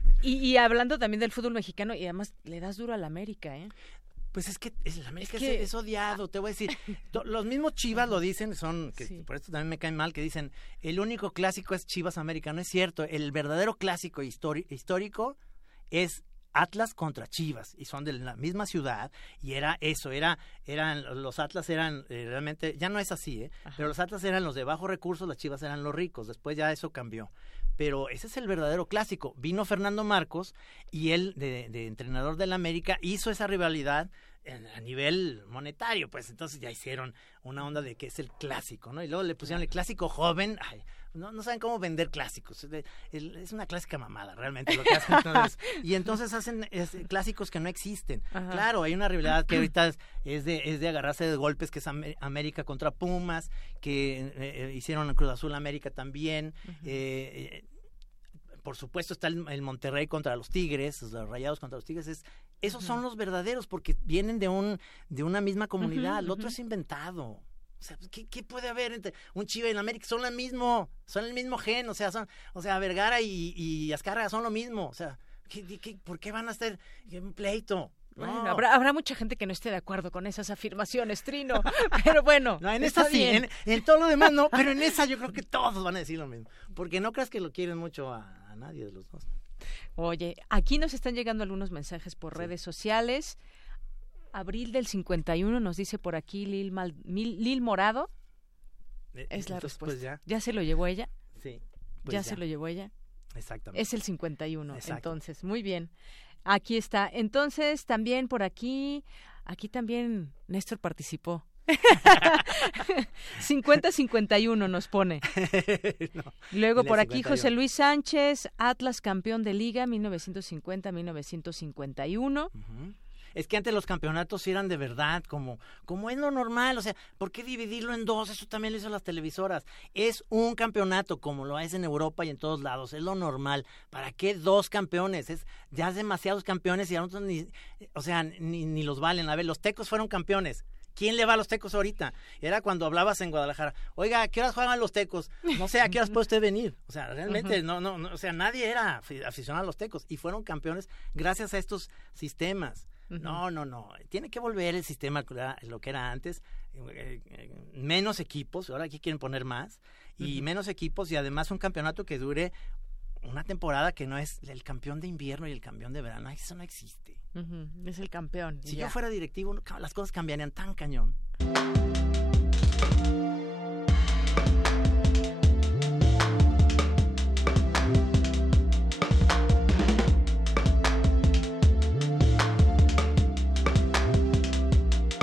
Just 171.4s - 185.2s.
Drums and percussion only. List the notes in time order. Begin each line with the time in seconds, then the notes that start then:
171.56 clap, closed hi-hat
171.75 kick, closed hi-hat
171.95 closed hi-hat
172.14 closed hi-hat
172.34 kick, closed hi-hat
172.53 closed hi-hat
172.58 closed hi-hat
172.63 kick, closed hi-hat
172.68 closed hi-hat
172.72 closed hi-hat
172.79 cross-stick, closed hi-hat
172.85 closed hi-hat
172.92 kick, closed hi-hat
172.98 closed hi-hat
173.04 closed hi-hat
173.88 kick, closed hi-hat, crash
174.08 closed hi-hat
174.27 closed hi-hat
174.37 cross-stick
174.46 kick, closed hi-hat
174.66 clap, closed hi-hat
174.85 kick, closed hi-hat
175.04 kick, closed hi-hat
175.15 closed hi-hat
175.24 closed hi-hat
175.43 kick, closed hi-hat
175.63 closed hi-hat
175.82 closed hi-hat
176.01 kick, open hi-hat
176.21 clap, closed hi-hat
176.40 kick, closed hi-hat
176.59 kick, closed hi-hat
176.70 closed hi-hat
176.79 cross-stick, closed hi-hat
176.98 kick, closed hi-hat
177.18 closed hi-hat
177.37 closed hi-hat
177.47 cross-stick
177.56 kick, closed hi-hat
177.75 clap, closed hi-hat
177.95 kick, closed hi-hat
178.14 kick, closed hi-hat
178.24 closed hi-hat
178.34 closed hi-hat
178.53 kick, closed hi-hat
178.72 closed hi-hat
178.92 closed hi-hat
179.02 cross-stick
179.11 kick, open hi-hat
179.21 kick
179.30 clap, closed hi-hat
179.49 kick, closed hi-hat
179.69 kick, snare, closed hi-hat
179.79 snare
179.88 snare, closed hi-hat
179.99 snare, closed hi-hat
180.08 kick, closed hi-hat
180.27 closed hi-hat
180.46 closed hi-hat
180.57 cross-stick
180.66 kick, closed hi-hat
180.85 clap, closed hi-hat
181.04 kick, closed hi-hat
181.24 kick, closed hi-hat
181.34 closed hi-hat
181.43 closed hi-hat
181.63 kick, closed hi-hat
181.82 closed hi-hat
182.01 closed hi-hat
182.21 kick, open hi-hat
182.40 clap, closed hi-hat
182.59 kick, closed hi-hat
182.79 kick, closed hi-hat
182.89 closed hi-hat
182.98 cross-stick, closed hi-hat
183.17 kick, closed hi-hat
183.37 closed hi-hat
183.56 closed hi-hat
183.66 cross-stick
183.76 kick, closed hi-hat
183.95 clap, closed hi-hat
184.14 kick, closed hi-hat
184.34 kick, closed hi-hat
184.44 closed hi-hat
184.53 closed hi-hat
184.72 kick, closed hi-hat
184.92 closed hi-hat
185.11 closed hi-hat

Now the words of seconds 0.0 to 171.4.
Y, y hablando también del fútbol mexicano, y además le das duro a la América, ¿eh? Pues es que el América Es es, que- es odiado, te voy a decir. Los mismos Chivas lo dicen, son, que por esto también me caen mal, que dicen, el único clásico es Chivas América. No es cierto, el verdadero clásico histórico es Atlas contra Chivas y son de la misma ciudad y era eso, era eran los Atlas eran eh, realmente ya no es así, ¿eh? pero los Atlas eran los de bajos recursos, las Chivas eran los ricos, después ya eso cambió. Pero ese es el verdadero clásico. Vino Fernando Marcos y él de, de entrenador del América hizo esa rivalidad a nivel monetario, pues entonces ya hicieron una onda de que es el clásico, ¿no? Y luego le pusieron el clásico joven, ay, no, no saben cómo vender clásicos, es una clásica mamada realmente lo que hacen. entonces. y entonces hacen es, clásicos que no existen. Ajá. Claro, hay una rivalidad que ahorita es, es de, es de agarrarse de golpes, que es Amé- América contra Pumas, que eh, eh, hicieron Cruz Azul América también. eh, eh, por supuesto está el, el Monterrey contra los Tigres, los Rayados contra los Tigres, es, esos son los verdaderos porque vienen de un de una misma comunidad, el otro es inventado. O sea, ¿qué, qué puede haber entre un Chiva y el América? Son el mismo, son el mismo gen, o sea, son, o sea, Vergara y, y Azcárraga son lo mismo, o sea, ¿qué, por qué van a hacer un pleito? Bueno, habrá, habrá mucha gente que no esté de acuerdo con esas afirmaciones, Trino, pero bueno. No, en esa sí, en, todo lo demás no, pero en esa yo creo que todos van a decir lo mismo, porque no creas que lo quieren mucho a, nadie de los dos. Oye, aquí nos están llegando algunos mensajes por redes sociales. Abril del 51 nos dice por aquí Lil, Lil Morado. Eh, es la pues, respuesta. ya. ya. se lo llevó ella? Sí. Pues ya, se lo llevó ella. Exactamente. Es el 51, entonces, muy bien. Aquí está. Entonces, también por aquí, aquí también Néstor participó. 50-51 nos pone. Luego por aquí José Luis Sánchez, Atlas campeón de liga 1950-1951 es que antes los campeonatos eran de verdad, como, como es lo normal, o sea, ¿por qué dividirlo en dos? Eso también lo hizo las televisoras. Es un campeonato, como lo es en Europa y en todos lados, es lo normal. ¿Para qué dos campeones? Es ya demasiados campeones y a nosotros ni, o sea, ni, ni los valen. A ver, los tecos fueron campeones. ¿Quién le va a los tecos ahorita? Era cuando hablabas en Guadalajara. Oiga, ¿a qué horas juegan los tecos? No sé, ¿a qué horas puede usted venir? O sea, realmente, no, no, no, o sea, nadie era aficionado a los tecos y fueron campeones gracias a estos sistemas. No, no, no. Tiene que volver el sistema lo que era antes. Eh, eh, menos equipos, ahora aquí quieren poner más. Y menos equipos y además un campeonato que dure una temporada que no es el campeón de invierno y el campeón de verano. Eso no existe. Es el campeón. Si yo fuera directivo, las cosas cambiarían tan cañón.